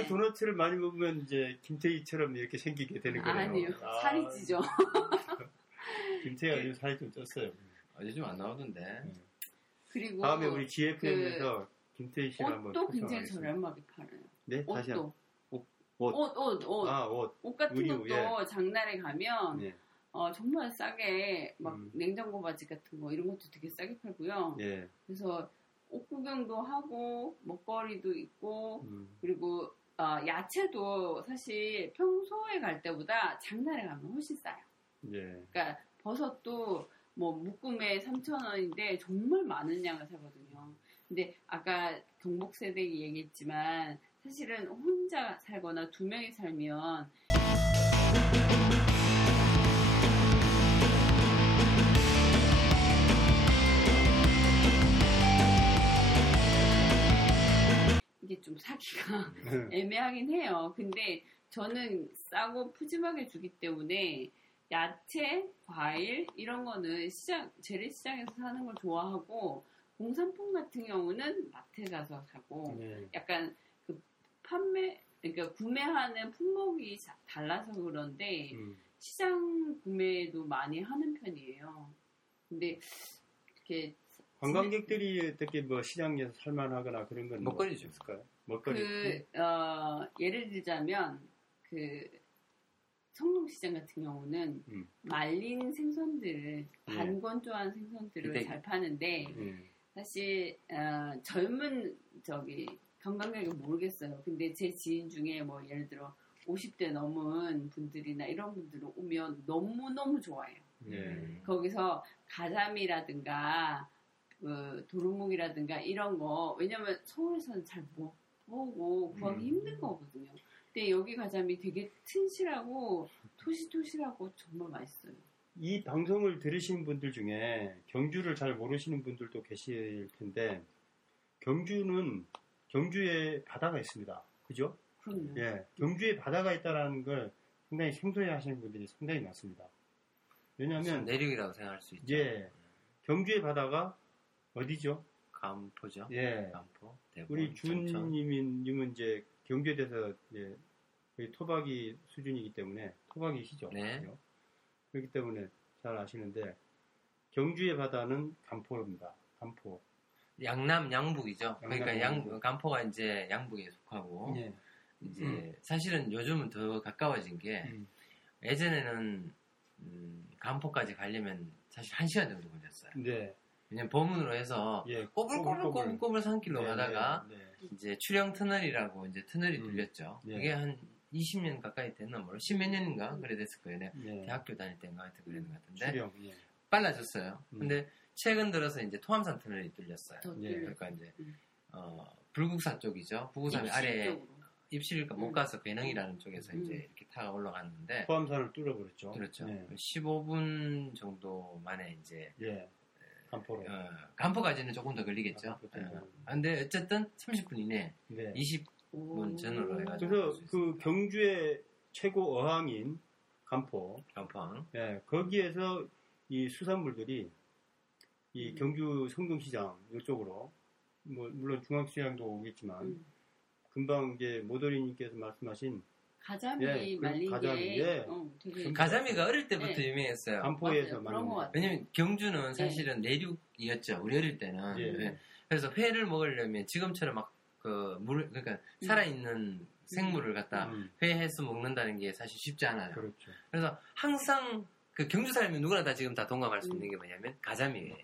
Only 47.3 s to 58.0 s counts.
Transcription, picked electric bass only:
X:1
M:4/4
L:1/8
Q:1/4=157
K:Amix
V:1 name="Picked electric bass" clef=bass
A,,, A,,, A,,, A,,, A,,, A,,, A,,, A,,, | A,,,2 A,,, A,,, A,,, A,,, A,,, A,,, | A,,,2 A,,, A,,, A,,, A,,, A,,, A,,, | D,,, D,,, D,,, D,,, D,,, D,,, A,,, D,,, |
=C,,2 C,, C,, C,, C,, C,, G,,, | G,,, G,,, G,,, G,,, G,,, G,,, D,, A,,, | A,,,2 A,,, A,,, A,,, A,,, A,, E,, |]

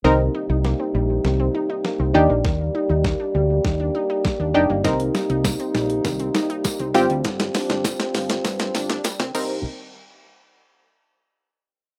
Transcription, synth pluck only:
X:1
M:4/4
L:1/16
Q:1/4=100
K:Cm
V:1 name="Synth pluck"
[CEB]4 z8 z2 [DEG]2- | [DEG]4 z8 z2 [DEG] z | [CEB]4 z8 z2 [CFG]2- | [CFG]4 z8 z2 [CEB]2 |
z16 |]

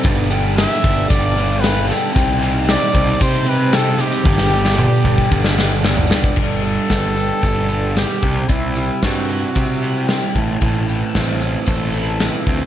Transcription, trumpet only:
X:1
M:4/4
L:1/8
Q:1/4=114
K:G
V:1 name="Trumpet"
z2 e2 d2 B A | z2 d2 c B A G- | G6 z2 | A6 G2 |
E2 F4- F z | z8 |]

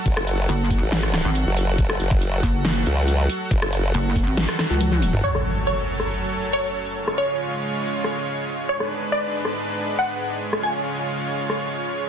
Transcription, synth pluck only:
X:1
M:4/4
L:1/8
Q:1/4=139
K:F#m
V:1 name="Synth pluck"
z8 | z8 | z8 | c z c4 c2- |
c c6- c | c z d4 f2- | f g6- g |]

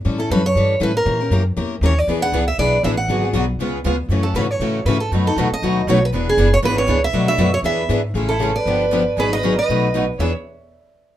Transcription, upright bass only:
X:1
M:4/4
L:1/8
Q:"Swing" 1/4=237
K:Emix
V:1 name="Upright bass" clef=bass
A,,2 F,,2 =G,,2 A,,2 | ^A,,2 F,,2 E,,2 ^D,,2 | E,,2 C,,2 B,,,2 A,,,2 | G,,,2 B,,,2 C,,2 D,,2 |
F,,2 G,,2 A,,2 G,,2 | F,,2 E,, z ^D,,2 B,,,2 | E,,,2 F,,,2 G,,,2 C,,2 | B,,,2 F,,2 E,,2 G,,2 |
A,,,4 =G,,,4 | G,,,4 B,,,4 | E,, z6 z |]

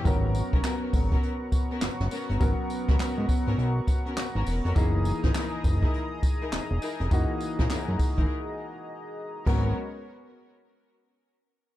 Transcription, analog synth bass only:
X:1
M:4/4
L:1/16
Q:"Swing 16ths" 1/4=102
K:G#m
V:1 name="Analog synth bass" clef=bass
G,,,3 B,,, z2 G,,,2 z4 F,,, F,,, z =G,,, | G,,, z2 C,, G,, G,, z G,,, B,,,2 z3 G,,, E,,, ^E,,, | F,,,3 G,,, z2 F,,,2 z4 E,,, E,,, z ^E,,, | F,,, z2 A,,, F,, F,, z G,,, z8 |
G,,,2 z12 z2 |]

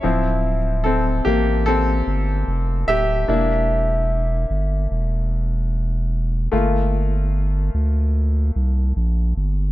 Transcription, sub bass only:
X:1
M:4/4
L:1/8
Q:1/4=74
K:Dm
V:1 name="Sub bass" clef=bass
D,,,3 A,,,2 G,,, F,,, D,,, | E,,,3 G,,, E,,,4 | G,,,3 D,,2 C,, B,,, G,,, |]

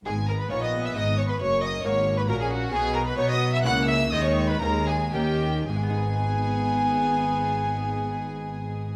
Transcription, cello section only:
X:1
M:3/4
L:1/8
Q:1/4=124
K:G#m
V:1 name="Cello section" clef=bass
G,,2 A,,2 G,,2 | F,,2 G,,2 A,,2 | B,,2 B,2 C,2 | D,2 D,,2 D,2 |
G,,6- | G,,6 |]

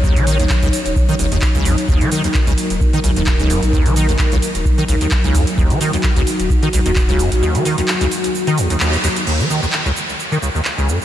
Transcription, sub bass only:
X:1
M:4/4
L:1/16
Q:"Swing 16ths" 1/4=130
K:Ebm
V:1 name="Sub bass" clef=bass
B,,,4 z B,,, z E,,, z2 G,,, G,,, z2 B,,, z | E,,, z4 B,,, z E,,, z2 B,,, E,,,4 B,,,- | B,,,4 z B,,, z E,,, z2 B,,, z3 D,, z | E,,, z4 B,,, z E,,, z2 B,,, E,,,4 B,,, |
z16 | z16 |]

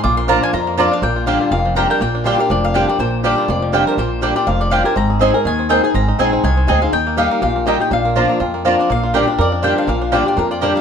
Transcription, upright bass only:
X:1
M:4/4
L:1/8
Q:"Swing" 1/4=244
K:Bbmix
V:1 name="Upright bass" clef=bass
B,,,4 F,,4 | B,,,4 F,,,4 | B,,,4 F,,,4 | B,,,4 F,,,4 |
B,,,4 F,,,4 | A,,,4 E,,4 | A,,,2 B,,,2 C,,2 D,,2 | E,,4 B,,,4 |
B,,,4 F,,4 | B,,,4 F,,4 | B,,,4 F,,4 |]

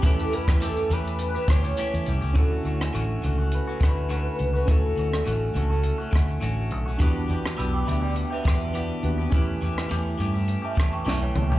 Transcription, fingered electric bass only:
X:1
M:4/4
L:1/16
Q:"Swing 16ths" 1/4=103
K:D
V:1 name="Fingered electric bass" clef=bass
E,,2 z E,,2 z E,,4 D,,2 z E,, =C,, ^C,, | D,,2 D,,2 A,,,2 C,,3 z D,,4 C,,2 | D,,2 D,,2 A,,,2 C,,3 z D,,2 A,,,2 B,,,2 | E,,2 E,,2 B,,,2 D,,3 z E,,4 _E,,2 |
E,,2 E,,2 E,,2 G,,3 z E,,2 B,,,2 C,,2 |]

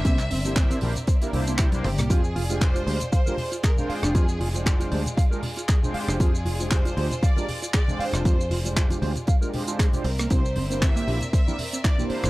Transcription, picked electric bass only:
X:1
M:4/4
L:1/16
Q:"Swing 16ths" 1/4=117
K:Fdor
V:1 name="Picked electric bass" clef=bass
C,,2 G,,,4 B,,, z3 C,,4 G,,, C,, | F,,2 F,,,4 D,, z8 F,,, | F,,2 F,,,4 D,, z8 F,,, | F,,2 F,,,4 D,, z8 F,,, |
F,,2 F,,,4 D,, z6 z C,,2 | C,,2 G,,,4 B,,, z8 G,,, |]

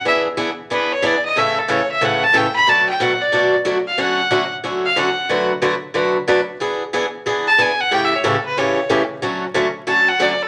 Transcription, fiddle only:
X:1
M:4/4
L:1/8
Q:"Swing" 1/4=183
K:D
V:1 name="Fiddle"
e z3 B c d _e | e A c e f a g b | a g f d2 z2 =f | f3 z2 =f ^f2- |
f z6 z | z4 z a ^g f | (3g e c A B c2 z2 | z4 a f d A |]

